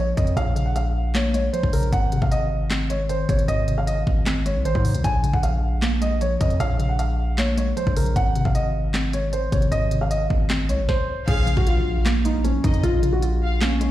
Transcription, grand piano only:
0, 0, Header, 1, 2, 480
1, 0, Start_track
1, 0, Key_signature, -5, "minor"
1, 0, Tempo, 389610
1, 452, Time_signature, 4, 2, 24, 8
1, 17135, End_track
2, 0, Start_track
2, 0, Title_t, "Grand piano"
2, 0, Program_c, 0, 0
2, 0, Note_on_c, 0, 73, 92
2, 188, Note_off_c, 0, 73, 0
2, 214, Note_on_c, 0, 75, 76
2, 429, Note_off_c, 0, 75, 0
2, 453, Note_on_c, 0, 77, 109
2, 791, Note_off_c, 0, 77, 0
2, 810, Note_on_c, 0, 78, 83
2, 919, Note_off_c, 0, 78, 0
2, 932, Note_on_c, 0, 77, 84
2, 1383, Note_off_c, 0, 77, 0
2, 1412, Note_on_c, 0, 73, 86
2, 1627, Note_off_c, 0, 73, 0
2, 1652, Note_on_c, 0, 73, 81
2, 1867, Note_off_c, 0, 73, 0
2, 1888, Note_on_c, 0, 72, 79
2, 2105, Note_off_c, 0, 72, 0
2, 2133, Note_on_c, 0, 70, 81
2, 2348, Note_off_c, 0, 70, 0
2, 2372, Note_on_c, 0, 78, 107
2, 2711, Note_off_c, 0, 78, 0
2, 2733, Note_on_c, 0, 77, 76
2, 2841, Note_off_c, 0, 77, 0
2, 2851, Note_on_c, 0, 75, 90
2, 3303, Note_off_c, 0, 75, 0
2, 3572, Note_on_c, 0, 73, 80
2, 3787, Note_off_c, 0, 73, 0
2, 3812, Note_on_c, 0, 72, 75
2, 4028, Note_off_c, 0, 72, 0
2, 4054, Note_on_c, 0, 73, 83
2, 4268, Note_off_c, 0, 73, 0
2, 4288, Note_on_c, 0, 75, 103
2, 4629, Note_off_c, 0, 75, 0
2, 4654, Note_on_c, 0, 77, 79
2, 4761, Note_off_c, 0, 77, 0
2, 4770, Note_on_c, 0, 75, 87
2, 5448, Note_off_c, 0, 75, 0
2, 5492, Note_on_c, 0, 73, 77
2, 5707, Note_off_c, 0, 73, 0
2, 5732, Note_on_c, 0, 72, 91
2, 6184, Note_off_c, 0, 72, 0
2, 6213, Note_on_c, 0, 80, 106
2, 6551, Note_off_c, 0, 80, 0
2, 6573, Note_on_c, 0, 78, 79
2, 6680, Note_off_c, 0, 78, 0
2, 6693, Note_on_c, 0, 77, 79
2, 7144, Note_off_c, 0, 77, 0
2, 7412, Note_on_c, 0, 75, 85
2, 7627, Note_off_c, 0, 75, 0
2, 7654, Note_on_c, 0, 73, 91
2, 7869, Note_off_c, 0, 73, 0
2, 7895, Note_on_c, 0, 75, 80
2, 8109, Note_off_c, 0, 75, 0
2, 8133, Note_on_c, 0, 77, 113
2, 8471, Note_off_c, 0, 77, 0
2, 8490, Note_on_c, 0, 78, 80
2, 8599, Note_off_c, 0, 78, 0
2, 8612, Note_on_c, 0, 77, 84
2, 9063, Note_off_c, 0, 77, 0
2, 9092, Note_on_c, 0, 73, 88
2, 9307, Note_off_c, 0, 73, 0
2, 9332, Note_on_c, 0, 73, 80
2, 9548, Note_off_c, 0, 73, 0
2, 9569, Note_on_c, 0, 72, 82
2, 9786, Note_off_c, 0, 72, 0
2, 9813, Note_on_c, 0, 70, 82
2, 10028, Note_off_c, 0, 70, 0
2, 10052, Note_on_c, 0, 78, 110
2, 10391, Note_off_c, 0, 78, 0
2, 10414, Note_on_c, 0, 77, 77
2, 10521, Note_off_c, 0, 77, 0
2, 10533, Note_on_c, 0, 75, 89
2, 10984, Note_off_c, 0, 75, 0
2, 11253, Note_on_c, 0, 73, 83
2, 11468, Note_off_c, 0, 73, 0
2, 11493, Note_on_c, 0, 72, 75
2, 11708, Note_off_c, 0, 72, 0
2, 11733, Note_on_c, 0, 73, 84
2, 11948, Note_off_c, 0, 73, 0
2, 11970, Note_on_c, 0, 75, 102
2, 12309, Note_off_c, 0, 75, 0
2, 12336, Note_on_c, 0, 77, 83
2, 12442, Note_off_c, 0, 77, 0
2, 12451, Note_on_c, 0, 75, 89
2, 13129, Note_off_c, 0, 75, 0
2, 13171, Note_on_c, 0, 73, 79
2, 13387, Note_off_c, 0, 73, 0
2, 13412, Note_on_c, 0, 72, 94
2, 13863, Note_off_c, 0, 72, 0
2, 13893, Note_on_c, 0, 68, 107
2, 14231, Note_off_c, 0, 68, 0
2, 14253, Note_on_c, 0, 66, 84
2, 14360, Note_off_c, 0, 66, 0
2, 14373, Note_on_c, 0, 65, 79
2, 14824, Note_off_c, 0, 65, 0
2, 15091, Note_on_c, 0, 63, 85
2, 15307, Note_off_c, 0, 63, 0
2, 15333, Note_on_c, 0, 61, 92
2, 15548, Note_off_c, 0, 61, 0
2, 15575, Note_on_c, 0, 63, 83
2, 15789, Note_off_c, 0, 63, 0
2, 15813, Note_on_c, 0, 65, 115
2, 16152, Note_off_c, 0, 65, 0
2, 16171, Note_on_c, 0, 66, 81
2, 16279, Note_off_c, 0, 66, 0
2, 16293, Note_on_c, 0, 65, 84
2, 16744, Note_off_c, 0, 65, 0
2, 16773, Note_on_c, 0, 61, 89
2, 16988, Note_off_c, 0, 61, 0
2, 17013, Note_on_c, 0, 61, 84
2, 17135, Note_off_c, 0, 61, 0
2, 17135, End_track
0, 0, End_of_file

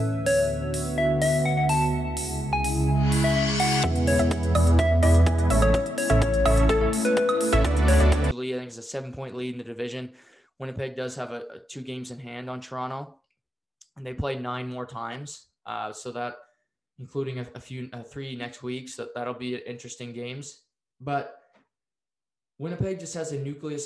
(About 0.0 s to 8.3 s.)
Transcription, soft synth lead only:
0, 0, Header, 1, 2, 480
1, 0, Start_track
1, 0, Tempo, 476190
1, 26, Time_signature, 4, 2, 24, 8
1, 8377, End_track
2, 0, Start_track
2, 0, Title_t, "Soft synth lead"
2, 0, Program_c, 0, 80
2, 266, Note_on_c, 0, 73, 89
2, 409, Note_off_c, 0, 73, 0
2, 985, Note_on_c, 0, 76, 87
2, 1129, Note_off_c, 0, 76, 0
2, 1225, Note_on_c, 0, 76, 91
2, 1369, Note_off_c, 0, 76, 0
2, 1466, Note_on_c, 0, 78, 89
2, 1543, Note_off_c, 0, 78, 0
2, 1586, Note_on_c, 0, 78, 74
2, 1663, Note_off_c, 0, 78, 0
2, 1707, Note_on_c, 0, 81, 90
2, 1850, Note_off_c, 0, 81, 0
2, 2547, Note_on_c, 0, 80, 94
2, 2690, Note_off_c, 0, 80, 0
2, 3267, Note_on_c, 0, 76, 86
2, 3343, Note_off_c, 0, 76, 0
2, 3386, Note_on_c, 0, 76, 70
2, 3463, Note_off_c, 0, 76, 0
2, 3627, Note_on_c, 0, 78, 91
2, 3867, Note_off_c, 0, 78, 0
2, 4108, Note_on_c, 0, 73, 86
2, 4250, Note_off_c, 0, 73, 0
2, 4828, Note_on_c, 0, 76, 89
2, 4970, Note_off_c, 0, 76, 0
2, 5067, Note_on_c, 0, 76, 91
2, 5210, Note_off_c, 0, 76, 0
2, 5667, Note_on_c, 0, 73, 89
2, 5810, Note_off_c, 0, 73, 0
2, 6026, Note_on_c, 0, 73, 97
2, 6698, Note_off_c, 0, 73, 0
2, 6745, Note_on_c, 0, 69, 86
2, 6822, Note_off_c, 0, 69, 0
2, 6866, Note_on_c, 0, 69, 78
2, 6943, Note_off_c, 0, 69, 0
2, 7105, Note_on_c, 0, 71, 94
2, 7586, Note_off_c, 0, 71, 0
2, 7944, Note_on_c, 0, 73, 84
2, 8088, Note_off_c, 0, 73, 0
2, 8377, End_track
0, 0, End_of_file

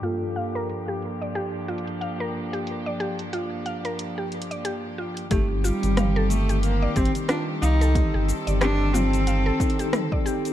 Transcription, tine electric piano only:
0, 0, Header, 1, 2, 480
1, 0, Start_track
1, 0, Tempo, 659341
1, 26, Time_signature, 4, 2, 24, 8
1, 7659, End_track
2, 0, Start_track
2, 0, Title_t, "Tine electric piano"
2, 0, Program_c, 0, 4
2, 0, Control_c, 0, 64, 127
2, 11, Note_on_c, 0, 43, 65
2, 22, Note_on_c, 0, 58, 59
2, 29, Note_on_c, 0, 65, 63
2, 36, Control_c, 0, 64, 0
2, 41, Note_on_c, 0, 69, 72
2, 160, Control_c, 0, 64, 127
2, 3834, Note_off_c, 0, 43, 0
2, 3840, Note_off_c, 0, 58, 0
2, 3844, Note_off_c, 0, 65, 0
2, 3849, Note_off_c, 0, 69, 0
2, 3859, Note_on_c, 0, 60, 76
2, 3865, Note_on_c, 0, 63, 69
2, 3873, Note_on_c, 0, 67, 81
2, 3876, Control_c, 0, 64, 0
2, 3991, Control_c, 0, 64, 127
2, 4208, Note_off_c, 0, 60, 0
2, 4211, Note_off_c, 0, 63, 0
2, 4215, Note_off_c, 0, 67, 0
2, 4231, Note_on_c, 0, 60, 72
2, 4246, Note_on_c, 0, 51, 70
2, 4260, Note_on_c, 0, 67, 82
2, 5755, Note_off_c, 0, 60, 0
2, 5762, Note_off_c, 0, 51, 0
2, 5769, Note_off_c, 0, 67, 0
2, 5779, Note_on_c, 0, 60, 70
2, 5786, Note_on_c, 0, 63, 62
2, 5794, Note_on_c, 0, 67, 80
2, 6128, Note_off_c, 0, 60, 0
2, 6132, Note_off_c, 0, 63, 0
2, 6136, Note_off_c, 0, 67, 0
2, 6156, Note_on_c, 0, 60, 70
2, 6170, Note_on_c, 0, 51, 68
2, 6183, Note_on_c, 0, 67, 80
2, 6961, Note_off_c, 0, 60, 0
2, 6968, Note_off_c, 0, 51, 0
2, 6975, Note_off_c, 0, 67, 0
2, 6984, Note_on_c, 0, 60, 104
2, 6991, Note_on_c, 0, 63, 105
2, 6998, Note_on_c, 0, 69, 120
2, 7441, Note_off_c, 0, 60, 0
2, 7444, Note_off_c, 0, 63, 0
2, 7448, Note_off_c, 0, 69, 0
2, 7463, Note_on_c, 0, 60, 84
2, 7471, Note_on_c, 0, 63, 74
2, 7478, Note_on_c, 0, 67, 97
2, 7659, Note_off_c, 0, 60, 0
2, 7659, Note_off_c, 0, 63, 0
2, 7659, Note_off_c, 0, 67, 0
2, 7659, End_track
0, 0, End_of_file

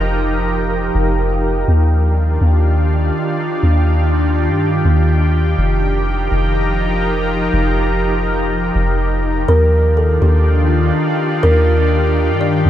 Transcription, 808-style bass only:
0, 0, Header, 1, 2, 480
1, 0, Start_track
1, 0, Key_signature, -3, "major"
1, 0, Tempo, 487805
1, 1652, Time_signature, 4, 2, 24, 8
1, 12491, End_track
2, 0, Start_track
2, 0, Title_t, "808-style bass"
2, 0, Program_c, 0, 38
2, 0, Note_on_c, 0, 29, 107
2, 893, Note_off_c, 0, 29, 0
2, 933, Note_on_c, 0, 29, 109
2, 1624, Note_off_c, 0, 29, 0
2, 1653, Note_on_c, 0, 39, 112
2, 2344, Note_off_c, 0, 39, 0
2, 2373, Note_on_c, 0, 39, 98
2, 3064, Note_off_c, 0, 39, 0
2, 3573, Note_on_c, 0, 39, 105
2, 4413, Note_on_c, 0, 43, 98
2, 4427, Note_off_c, 0, 39, 0
2, 4754, Note_off_c, 0, 43, 0
2, 4772, Note_on_c, 0, 39, 107
2, 5463, Note_off_c, 0, 39, 0
2, 5492, Note_on_c, 0, 29, 115
2, 6183, Note_off_c, 0, 29, 0
2, 6212, Note_on_c, 0, 29, 100
2, 7373, Note_off_c, 0, 29, 0
2, 7412, Note_on_c, 0, 29, 108
2, 8573, Note_off_c, 0, 29, 0
2, 8612, Note_on_c, 0, 29, 106
2, 9303, Note_off_c, 0, 29, 0
2, 9332, Note_on_c, 0, 39, 111
2, 10023, Note_off_c, 0, 39, 0
2, 10052, Note_on_c, 0, 39, 100
2, 10744, Note_off_c, 0, 39, 0
2, 11253, Note_on_c, 0, 39, 102
2, 12093, Note_on_c, 0, 43, 96
2, 12108, Note_off_c, 0, 39, 0
2, 12435, Note_off_c, 0, 43, 0
2, 12453, Note_on_c, 0, 39, 105
2, 12491, Note_off_c, 0, 39, 0
2, 12491, End_track
0, 0, End_of_file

